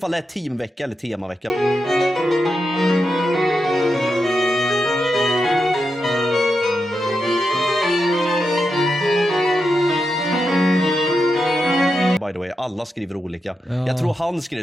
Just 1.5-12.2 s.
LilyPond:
<<
  \new Staff \with { instrumentName = "Violin" } { \time 12/8 \key ees \minor \tempo 4. = 67 r1. | ces'''8 aes''8 bes''8 ces'''8 des'''8 ees'''8 c'''4. a''16 bes''16 c'''16 a''16 bes''16 c'''16 | bes''16 ces'''16 bes''16 aes''16 bes''16 ces'''16 bes''4. bes''4. ges''4. | }
  \new Staff \with { instrumentName = "Violin" } { \time 12/8 \key ees \minor aes'8 ees''16 des''16 ces''16 bes'16 aes'8 bes'8 ces''8 ges'8 bes'8 des''8 ees''4. | ees''8 ges''8 f''8 ees''8 des''8 ces''16 bes'16 c''8 d''8 ees''8 d''8 c''8 bes'8 | d''4. f''4. bes'4. ces''8. des''16 ees''16 des''16 | }
  \new Staff \with { instrumentName = "Viola" } { \time 12/8 \key ees \minor aes'8 ges'8 f'8 ees'8. des'16 ees'16 f'16 ges'16 aes'16 ges'16 f'16 ees'16 f'16 ges'8. aes'16 bes'16 ces''16 | aes'16 ges'16 f'16 ges'16 aes'16 bes'4.~ bes'16 a'16 g'16 f'16 g'16 a'16 g'16 f'8 ees'8 d'8 | f'8 aes'8 ges'8 f'8 ees'8 d'16 ces'16 des'8 ees'8 f'8 ees'8 des'8 ces'8 | }
  \new Staff \with { instrumentName = "Cello" } { \clef bass \time 12/8 \key ees \minor ces8 des8 ees8 f8 ges8 f8 ees8 des8 ces8 bes,8 ces8 des8 | ces8 ees8 des8 ces8 bes,8 aes,8 a,8 bes,8 c8 f4. | d8 f8 ees8 d8 ees8 f8 ges8 ees8 des8 ees8 f8 ges8 | }
>>